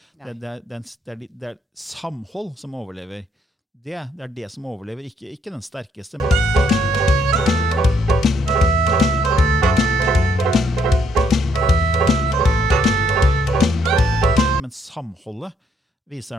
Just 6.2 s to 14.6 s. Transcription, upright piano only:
6.22 6.30 G4 medium
6.22 6.30 B4 medium
6.22 6.30 C#5 medium
6.54 6.62 G4 medium
6.54 6.62 B4 medium
6.54 6.62 C#5 medium
6.92 6.96 B4 soft
6.92 6.97 C#5 soft
6.99 7.07 G4 medium
6.99 7.07 B4 medium
6.99 7.07 C#5 medium
7.31 7.35 B4 soft
7.31 7.36 C#5 soft
7.38 7.45 G4 medium
7.38 7.45 B4 medium
7.38 7.46 C#5 medium
7.70 7.74 B4 soft
7.70 7.74 C#5 soft
7.77 7.84 G4 medium
7.77 7.84 B4 medium
7.77 7.84 C#5 medium
8.08 8.15 G4 medium
8.08 8.16 B4 medium
8.08 8.16 C#5 loud
8.47 8.51 B4 soft
8.47 8.51 C#5 soft
8.54 8.61 G4 medium
8.54 8.61 B4 medium
8.54 8.62 C#5 medium
8.85 8.89 B4 soft
8.85 8.90 C#5 soft
8.91 8.99 G4 medium
8.91 8.99 B4 medium
8.91 9.00 C#5 medium
9.23 9.27 B4 soft
9.23 9.28 C#5 soft
9.30 9.37 G4 medium
9.30 9.38 B4 medium
9.30 9.38 C#5 medium
9.62 9.69 F#4 medium
9.62 9.69 C5 medium
9.62 9.70 E5 medium
10.00 10.04 C5 soft
10.00 10.04 E5 soft
10.07 10.14 F#4 medium
10.07 10.14 C5 medium
10.07 10.15 E5 medium
10.38 10.42 C5 medium
10.38 10.43 E5 medium
10.44 10.52 F#4 medium
10.44 10.53 C5 medium
10.44 10.53 E5 medium
10.77 10.81 C5 soft
10.77 10.81 E5 medium
10.84 10.91 F#4 medium
10.84 10.91 C5 medium
10.84 10.92 E5 medium
11.15 11.22 G4 medium
11.15 11.23 B4 medium
11.15 11.23 C#5 loud
11.54 11.58 B4 soft
11.54 11.58 C#5 soft
11.61 11.68 G4 medium
11.61 11.68 B4 medium
11.61 11.69 C#5 medium
11.93 11.96 B4 soft
11.93 11.97 C#5 soft
12.00 12.06 G4 medium
12.00 12.07 B4 medium
12.00 12.07 C#5 medium
12.31 12.35 B4 soft
12.31 12.35 C#5 soft
12.38 12.45 G4 medium
12.38 12.45 B4 medium
12.38 12.46 C#5 medium
12.70 12.76 G4 medium
12.70 12.77 B4 medium
12.70 12.77 C#5 medium
13.08 13.11 B4 soft
13.08 13.12 C#5 soft
13.15 13.22 G4 medium
13.15 13.22 B4 medium
13.15 13.22 C#5 medium
13.46 13.50 B4 medium
13.46 13.50 C#5 medium
13.53 13.60 G4 medium
13.53 13.60 B4 medium
13.53 13.61 C#5 medium
13.84 13.88 B4 soft
13.84 13.88 C#5 soft
13.91 13.98 G4 medium
13.91 13.98 B4 medium
13.91 13.99 C#5 medium
14.21 14.29 G4 medium
14.21 14.29 B4 medium
14.21 14.29 C#5 medium

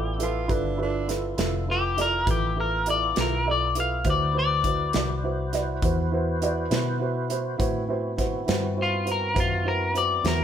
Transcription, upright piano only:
0.00 0.12 E4 soft
0.00 0.12 F4 soft
0.00 0.13 A4 soft
0.00 0.13 D5 medium
0.18 0.42 E4 medium
0.18 0.42 F4 soft
0.18 0.42 A4 medium
0.18 0.43 B4 medium
0.48 0.71 E4 medium
0.48 0.71 F4 medium
0.48 0.72 A4 medium
0.48 0.72 B4 medium
0.77 1.01 E4 medium
0.77 1.01 F4 medium
0.77 1.02 A4 soft
0.77 1.02 B4 medium
1.07 1.31 E4 medium
1.07 1.31 F4 soft
1.07 1.31 A4 medium
1.07 1.31 B4 medium
1.37 1.60 E4 medium
1.37 1.61 F4 medium
1.37 1.61 A4 medium
1.37 1.61 B4 medium
1.68 1.91 E4 soft
1.68 1.91 F4 soft
1.68 1.91 A4 soft
1.68 1.91 B4 medium
1.96 2.20 E4 soft
1.96 2.20 F4 soft
1.96 2.20 A4 soft
1.96 2.21 D5 medium
2.26 2.49 E4 soft
2.26 2.50 F4 soft
2.26 2.50 A4 soft
2.26 2.50 B4 medium
2.56 2.79 E4 soft
2.56 2.79 F4 soft
2.56 2.80 A4 soft
2.56 2.80 B4 soft
2.86 3.09 E4 soft
2.86 3.09 F4 soft
2.86 3.10 A4 soft
2.86 3.10 D5 soft
3.15 3.38 E4 soft
3.15 3.39 F4 soft
3.15 3.39 A4 soft
3.15 3.39 B4 medium
3.45 3.68 E4 soft
3.45 3.69 F4 soft
3.45 3.69 A4 soft
3.45 3.69 D5 medium
3.75 3.98 E4 soft
3.75 3.98 F4 soft
3.75 3.99 A4 soft
3.75 3.99 B4 soft
4.05 4.27 E4 medium
4.05 4.28 F#4 medium
4.05 4.28 B4 soft
4.05 4.28 C5 medium
4.33 4.57 E4 soft
4.33 4.57 F#4 soft
4.33 4.57 B4 soft
4.33 4.57 C5 medium
4.64 4.87 E4 soft
4.64 4.87 F#4 soft
4.64 4.87 B4 soft
4.64 4.88 C5 medium
4.94 5.16 E4 soft
4.94 5.17 F#4 soft
4.94 5.17 B4 soft
4.94 5.17 D5 soft
5.24 5.46 E4 medium
5.24 5.46 F#4 medium
5.24 5.46 B4 soft
5.24 5.46 C5 medium
5.52 5.75 E4 medium
5.52 5.76 F#4 soft
5.52 5.76 B4 soft
5.52 5.76 D5 medium
5.82 6.05 E4 medium
5.82 6.05 F#4 soft
5.82 6.05 B4 medium
5.82 6.06 C5 medium
6.12 6.34 E4 medium
6.12 6.35 F#4 medium
6.12 6.35 B4 medium
6.12 6.35 C5 medium
6.41 6.64 E4 medium
6.41 6.64 F#4 medium
6.41 6.64 B4 medium
6.41 6.65 D5 medium
6.70 6.93 E4 medium
6.70 6.93 F#4 medium
6.70 6.93 B4 medium
6.70 6.94 C5 medium
7.00 7.23 E4 medium
7.00 7.23 F#4 medium
7.00 7.23 B4 soft
7.00 7.24 C5 medium
7.29 7.52 E4 medium
7.29 7.52 F#4 soft
7.29 7.53 B4 medium
7.29 7.53 C5 medium
7.58 7.81 E4 medium
7.58 7.81 F#4 medium
7.58 7.82 B4 medium
7.58 7.82 C5 medium
7.88 8.11 E4 medium
7.88 8.12 F#4 medium
7.88 8.12 B4 medium
7.88 8.12 C5 medium
8.17 8.40 E4 medium
8.17 8.41 F#4 medium
8.17 8.41 B4 soft
8.17 8.41 C5 medium
8.46 8.70 E4 medium
8.46 8.70 F#4 medium
8.46 8.70 B4 medium
8.46 8.70 C5 medium
8.76 8.99 E4 medium
8.76 9.00 F#4 soft
8.76 9.00 B4 soft
8.76 9.00 C5 medium
9.05 9.28 E4 soft
9.05 9.29 F#4 soft
9.05 9.29 B4 soft
9.05 9.29 C5 medium
9.34 9.58 E4 medium
9.34 9.58 F#4 soft
9.34 9.58 B4 soft
9.34 9.58 C5 medium
9.65 9.88 E4 medium
9.65 9.88 F#4 soft
9.65 9.88 B4 soft
9.65 9.88 C5 medium
9.94 10.17 E4 medium
9.94 10.17 F#4 soft
9.94 10.18 B4 soft
9.94 10.18 C5 medium
10.24 10.43 E4 medium
10.24 10.43 F#4 soft
10.24 10.43 B4 soft
10.24 10.43 C5 medium

